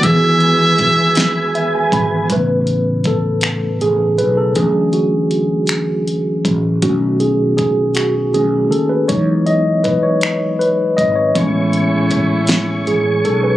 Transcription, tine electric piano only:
<<
  \new Staff \with { instrumentName = "Tine electric piano" } { \time 6/8 \key e \major \tempo 4. = 53 r2 e''16 gis''16 b''8 | b'4 a'4 gis'8 b'16 a'16 | gis'8 fis'4. r4 | fis'8 gis'8 gis'8 fis'8 gis'8 a'16 b'16 |
cis''8 dis''8 b'16 cis''8. b'8 dis''16 cis''16~ | cis''4~ cis''16 r8. gis'8 a'16 b'16 | }
  \new Staff \with { instrumentName = "Tine electric piano" } { \time 6/8 \key e \major <dis e b fis' gis'>2. | <cis a b>2. | <e fis cis'>2. | <dis a cis'>8 r4. <dis a cis'>8 r8 |
<fis gis dis'>8 r2 r8 | <gis b cis'>8 r2 r8 | }
>>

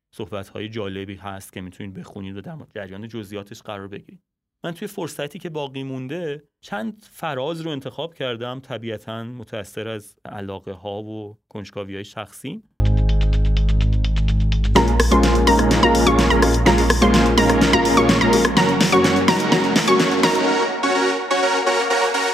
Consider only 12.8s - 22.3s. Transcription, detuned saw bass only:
\new Staff \with { instrumentName = "Detuned saw bass" } { \clef bass \time 4/4 \key bes \minor \tempo 4 = 126 aes,,1 | bes,,8. bes,,8. bes,,8. bes,,8 bes,,8 bes,,8. | bes,,8. bes,,8. bes,,8. bes,,8 bes,,8 bes,,8. | ges,,8. ges,,8. ges,,8 ges,,8. ges,,8. ges,,8 |
r1 | }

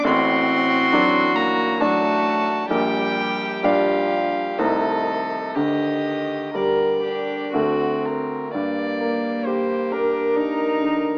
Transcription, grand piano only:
\new Staff \with { instrumentName = "Grand piano" } { \time 3/4 \key g \minor \tempo 4 = 65 <a,, a,>4 <fis d' d''>4 <fis d' d''>4 | <bes,, bes,>4 <g d' d''>4 <c, c a ees' c''>4 | <d, d>4 <g g' bes'>4 <d, d a fis' a'>4 | g,8 bes8 g'8 bes'8 d'8 d8 | }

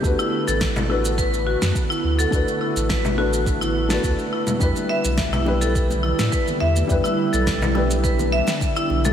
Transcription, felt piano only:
\new Staff \with { instrumentName = "Felt piano" } { \time 4/4 \key e \minor \tempo 4 = 105 <a d' fis' b'>4. <a d' fis' b'>16 r2 r16 | <a d' fis' b'>4. <a d' fis' b'>16 r4 <a d' fis' b'>4~ <a d' fis' b'>16 | <g d' e' b'>4. <g d' e' b'>16 r2 r16 | <g d' e' b'>4. <g d' e' b'>16 r2 r16 | }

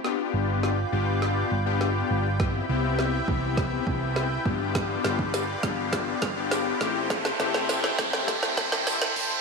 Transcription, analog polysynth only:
\new Staff \with { instrumentName = "Analog polysynth" } { \time 4/4 \key g \mixolydian \tempo 4 = 102 <b d' f' g'>4~ <b d' f' g'>16 r16 <b d' f' g'>4 r16 <b d' f' g'>4 r16 | <b c' e' g'>8 <b c' e' g'>8. r16 <b c' e' g'>4.~ <b c' e' g'>16 r16 <b d' f' g'>8~ | <b d' f' g'>4~ <b d' f' g'>16 r16 <b d' f' g'>4 r16 <b d' f' g'>8. <a c' e' g'>8~ | <a c' e' g'>16 r16 <a c' e' g'>8. r16 <a c' e' g'>4.~ <a c' e' g'>16 r8. | }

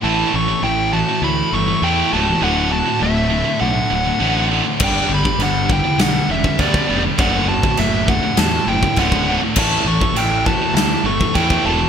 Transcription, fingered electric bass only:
\new Staff \with { instrumentName = "Fingered electric bass" } { \clef bass \time 4/4 \key d \major \tempo 4 = 101 a,,8 a,,8 a,,4 d,8 g,,8 e,8 cis,,8 | d,,4 d,,4 b,,8 d,,8 a,,4 | g,,8 g,,8 g,,4 b,,8 e,,8 d,8 eis,,8 | fis,,4 fis,,4 e,8 fis,,8 cis,,4 |
a,,8 a,,8 a,,4 d,8 g,,8 e,8 e,,8 | }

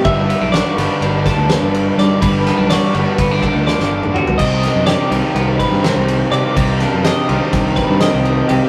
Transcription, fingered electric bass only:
\new Staff \with { instrumentName = "Fingered electric bass" } { \clef bass \time 9/8 \key g \major \tempo 4. = 83 g,,8. b,,8 r16 g,,16 r16 g,,8. d,8 g,,8. g,16 r16 | g,,8. b,,8 r16 g,,16 r16 g,,8. d,8 g,,8. g,16 r16 | c,8. fis,8 r16 c,16 r16 c,8. g,8 c,8. c16 r16 | c,8. fis,8 r16 c,16 r16 c,8. g,8 c,8. c,16 r16 | }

